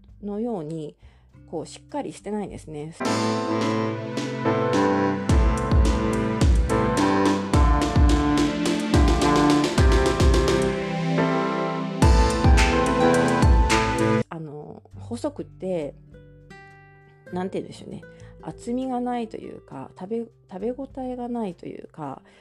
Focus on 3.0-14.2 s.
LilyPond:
<<
  \new Staff \with { instrumentName = "Synth pluck" } { \time 4/4 \key a \minor \tempo 4 = 107 r1 | r1 | r1 | r1 |
a''8 r16 g''16 a''16 r8 g''16 r8 a''8. r8. | }
  \new Staff \with { instrumentName = "Grand piano" } { \time 4/4 \key a \minor <b c' e' a'>4. r4 <b c' e' a'>4 r8 | <b c' e' a'>4. r4 <b c' e' a'>4 r8 | <a d' f' a'>4. r4 <a d' f' g'>4 r8 | <g c' e' g'>4. r4 <g c' e' a'>4 r8 |
<b c' e' a' b'>8. r8 <b c' e' a' c''>16 <b c' e' a' b'>4. r4 | }
  \new Staff \with { instrumentName = "Supersaw synth" } { \time 4/4 \key a \minor << { <c b'>1~ | <c b'>1 | <f d'>1 | <e c'>1 |
<c b'>1 | } \\ { a1 | g1 | a1 | g1 |
a1 | } >> }
  \new Staff \with { instrumentName = "Baritone saxophone" } { \clef bass \time 4/4 \key a \minor a,8. a,4~ a,16 r8 a,8 g,4 | a,8. a,4.~ a,16 a,8 g,4 | d8. d4~ d16 r8 d8 d4 | c8. c4~ c16 r2 |
a,8. e,4 e,4~ e,16 a,8 a,8 | }
  \new DrumStaff \with { instrumentName = "Drums" } \drummode { \time 4/4 <cymc sn>4 sn4 sn4 sn4 | <hh bd sn>8 hh16 bd16 <hh sn>8 hh8 <hh bd sn>16 hh16 hh8 <hh sn>8 <hh sn>8 | <hh bd sn>8 <hh sn>16 bd16 <hh sn>8 <hh sn>8 <hh sn>16 hh16 <hh bd sn>16 sn16 <hh sn>16 sn16 <hh sn>16 sn16 | <hh bd sn>16 sn16 <hh sn>16 <bd sn>16 <hh sn>16 sn16 hh8 r4 r4 |
<cymc hh bd>8 hh16 bd16 <hc hh>8 hh8 hh16 hh16 <hh bd>8 <hc hh>8 hh8 | }
>>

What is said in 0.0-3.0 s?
のように、こう、しっかりしてないんですね。